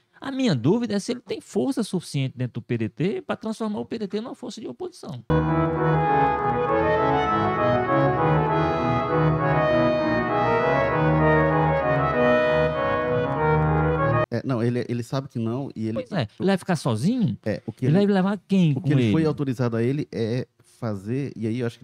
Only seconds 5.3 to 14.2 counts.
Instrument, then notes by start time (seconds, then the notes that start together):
pipe organ
5.45 E2 E3 E4
5.75 D#2 D#3 F#4 B4
5.91 G#4
6.06 C#2 C#3 A4
6.37 B1 B2 G#4
6.52 B4
6.67 E2 E3 A4 C#5
6.82 D#5
6.97 C#2 C#3 E5
7.11 F#5
7.26 G#1 G#2 E4 E5
7.42 F#4
7.56 B1 B2 G#4 D#5
7.72 F#4
7.87 C#2 C#3 E4 C#5
8.03 F#4
8.17 D#2 D#3 G#4 B4
8.32 A4
8.48 E2 E3 G#4 E5
8.78 B1 B2
9.09 D#2 D#3 F#4 B4
9.39 C#2 C#3 F#4 C#5
9.53 D#5
9.68 B1 B2 E4
9.99 A#1 A#2 D#4
10.14 F#4
10.29 B1 B2 G#4 E5
10.44 A#4
10.59 C#2 C#3 B4
10.74 C#5
10.89 D#2 D#3 B4
11.05 C#5
11.20 A#4 D#5
11.35 C#5
11.50 D#2 D#3 G#4 B4
11.66 C#5
11.81 C#2 C#3 F#4 D#5
11.98 E5
12.12 B1 B2 B4 D#5
12.44 D#2 D#3
12.74 G#1 G#2 C#5
13.05 B1 B2 B4
13.20 C#2 C#3
13.35 D#2 D#3 A#4
13.67 G#4
13.82 B4
13.97 A#1 A#2 C#5
14.12 D#5